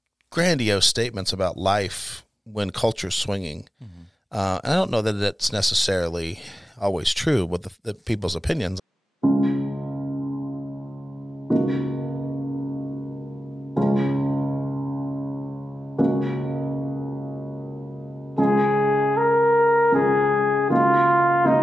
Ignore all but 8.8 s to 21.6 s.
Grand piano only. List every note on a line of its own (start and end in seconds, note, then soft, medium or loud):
9.23 11.47 C#2 soft
9.23 11.46 G#3 soft
9.23 11.47 C#4 soft
9.23 11.46 F4 soft
11.50 13.72 C#2 soft
11.50 13.72 A#3 soft
11.50 13.72 D#4 soft
11.50 13.72 F#4 soft
13.76 15.95 C#2 soft
13.76 15.95 G#3 soft
13.76 15.95 C#4 soft
13.76 15.95 F4 soft
15.98 18.34 C#2 soft
15.98 18.34 A#3 soft
15.98 18.34 C#4 soft
15.98 18.34 F#4 soft
18.38 19.89 C#2 soft
18.38 19.89 G#3 soft
18.38 19.89 C#4 soft
18.38 19.89 F4 soft
19.92 20.67 C#2 soft
19.92 20.67 G#3 soft
19.92 20.67 C#4 soft
19.92 20.68 F4 soft
20.70 21.43 C#2 soft
20.70 21.43 A#3 soft
20.70 21.43 D#4 soft
20.70 21.43 F#4 soft
21.44 21.62 C#2 soft
21.44 21.62 A#3 soft
21.44 21.62 D#4 soft
21.44 21.62 F#4 soft